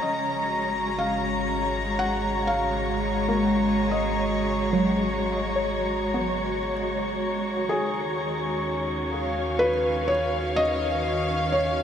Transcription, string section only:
Already playing: C#4 A#5
0.05 G#3
0.42 F#4
1.19 C#5
7.70 D#3
8.37 C#4
9.10 F5

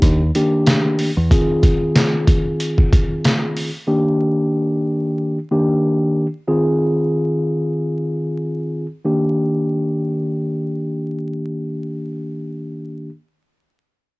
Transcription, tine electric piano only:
Already playing: A#3 D4 D#4 G4
0.35 D#3 A#3 D4 G4
1.31 D#3 C4 F4 G#4
3.87 D#3 A#3 D4 G4
5.51 D#3 A#3 D4 G4
6.47 D#3 C4 F4 G#4
9.05 D#3 A#3 D4 G4

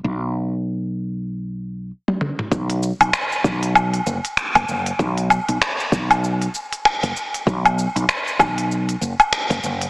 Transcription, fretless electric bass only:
0.04 B1
2.52 B1
3.01 B1
3.44 B1
4.07 F#1
4.55 F#1
4.68 F#1
4.99 B1
5.49 B1
5.92 B1
7.03 F#1
7.47 B1
7.96 B1
8.39 B1
9.01 F#1
9.50 F#1
9.63 F#1

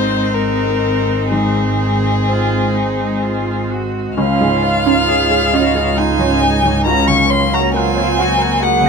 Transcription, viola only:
Already playing: D#4
2.28 F4
2.75 D#4
3.23 F4
3.70 F#4
4.18 C#4
4.63 F4
5.96 D#4
6.86 C#4
7.74 C4
8.63 A#3

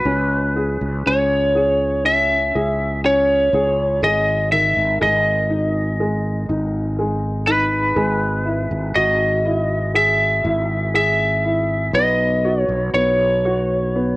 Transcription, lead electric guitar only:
Already playing: B4
1.07 C#5
2.06 E5
3.06 C#5
4.04 D#5
4.52 E5
5.03 D#5
7.47 B4
8.95 D#5
9.96 E5
10.96 E5
11.95 D#5
12.62 C#5
12.94 C#5

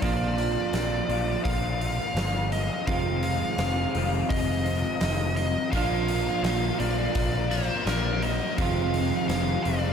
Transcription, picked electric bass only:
0.03 A#1
0.73 A#1
1.09 A#1
1.46 A#1
2.15 G1
2.88 F1
3.58 F1
3.95 F1
4.30 F1
5.02 F1
5.73 A#1
6.43 A#1
6.80 A#1
7.16 A#1
7.86 A#1
8.58 F1
9.29 F1
9.66 F1

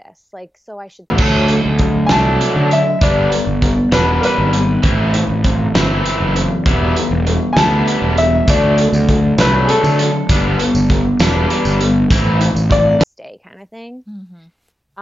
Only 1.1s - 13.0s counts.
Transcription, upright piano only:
2.06 G#5
2.11 A5
2.73 E5
3.03 D5
3.93 B4
4.21 A#4 B4
7.53 G#5
7.57 A5
8.18 E5
8.50 D5
9.40 B4
9.65 G#4
9.69 A4
12.72 D5

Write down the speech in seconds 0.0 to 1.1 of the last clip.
this, like, so I should